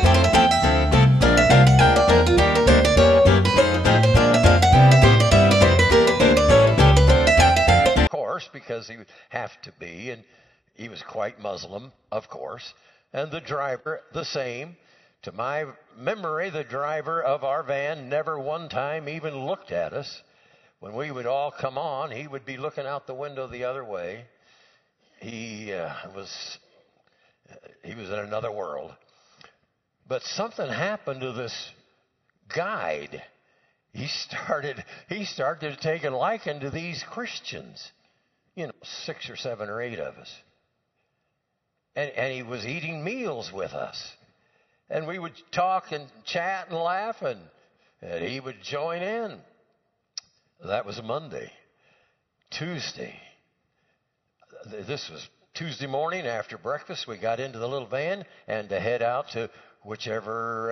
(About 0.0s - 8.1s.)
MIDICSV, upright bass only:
0, 0, Header, 1, 3, 480
1, 0, Start_track
1, 0, Tempo, 293542
1, 69, Time_signature, 4, 2, 24, 8
1, 13198, End_track
2, 0, Start_track
2, 0, Title_t, "Upright bass"
2, 0, Program_c, 0, 32
2, 36, Note_on_c, 0, 41, 84
2, 516, Note_off_c, 0, 41, 0
2, 533, Note_on_c, 0, 40, 87
2, 1005, Note_off_c, 0, 40, 0
2, 1014, Note_on_c, 0, 38, 85
2, 1485, Note_off_c, 0, 38, 0
2, 1492, Note_on_c, 0, 36, 91
2, 1955, Note_off_c, 0, 36, 0
2, 1965, Note_on_c, 0, 34, 83
2, 2432, Note_off_c, 0, 34, 0
2, 2442, Note_on_c, 0, 36, 87
2, 2910, Note_off_c, 0, 36, 0
2, 2920, Note_on_c, 0, 38, 74
2, 3386, Note_off_c, 0, 38, 0
2, 3396, Note_on_c, 0, 40, 86
2, 3857, Note_off_c, 0, 40, 0
2, 3867, Note_on_c, 0, 39, 78
2, 4336, Note_off_c, 0, 39, 0
2, 4345, Note_on_c, 0, 38, 85
2, 4823, Note_off_c, 0, 38, 0
2, 4833, Note_on_c, 0, 40, 80
2, 5305, Note_off_c, 0, 40, 0
2, 5315, Note_on_c, 0, 42, 87
2, 5779, Note_off_c, 0, 42, 0
2, 5788, Note_on_c, 0, 41, 84
2, 6269, Note_off_c, 0, 41, 0
2, 6278, Note_on_c, 0, 45, 91
2, 6754, Note_off_c, 0, 45, 0
2, 6765, Note_on_c, 0, 46, 84
2, 7238, Note_off_c, 0, 46, 0
2, 7249, Note_on_c, 0, 41, 92
2, 7707, Note_off_c, 0, 41, 0
2, 7717, Note_on_c, 0, 48, 90
2, 8194, Note_off_c, 0, 48, 0
2, 8216, Note_on_c, 0, 45, 88
2, 8676, Note_off_c, 0, 45, 0
2, 8686, Note_on_c, 0, 43, 83
2, 9159, Note_off_c, 0, 43, 0
2, 9172, Note_on_c, 0, 41, 101
2, 9628, Note_off_c, 0, 41, 0
2, 9637, Note_on_c, 0, 40, 88
2, 10115, Note_off_c, 0, 40, 0
2, 10133, Note_on_c, 0, 38, 94
2, 10588, Note_off_c, 0, 38, 0
2, 10598, Note_on_c, 0, 33, 90
2, 11069, Note_off_c, 0, 33, 0
2, 11078, Note_on_c, 0, 37, 100
2, 11556, Note_off_c, 0, 37, 0
2, 11565, Note_on_c, 0, 38, 78
2, 12034, Note_off_c, 0, 38, 0
2, 12044, Note_on_c, 0, 40, 82
2, 12520, Note_off_c, 0, 40, 0
2, 12535, Note_on_c, 0, 41, 69
2, 12802, Note_off_c, 0, 41, 0
2, 13011, Note_on_c, 0, 38, 87
2, 13198, Note_off_c, 0, 38, 0
2, 13198, End_track
3, 0, Start_track
3, 0, Title_t, "Muted upright bass strokes"
3, 12817, Note_on_c, 9, 29, 39
3, 12981, Note_off_c, 9, 29, 0
3, 13198, End_track
0, 0, End_of_file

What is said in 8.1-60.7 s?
course, because he would have to be. And he was quite Muslim, of course. And the driver, the same. To my memory, the driver of our van never one time even looked at us. When we would all come on, he would be looking out the window the other way. He uh, was he was in another world. But something happened to this guide. He started he started to take a liking to these Christians. You know, six or seven or eight of us. And, and he was eating meals with us. And we would talk and chat and laugh, and, and he would join in. That was Monday. Tuesday. This was Tuesday morning after breakfast. We got into the little van and to head out to whichever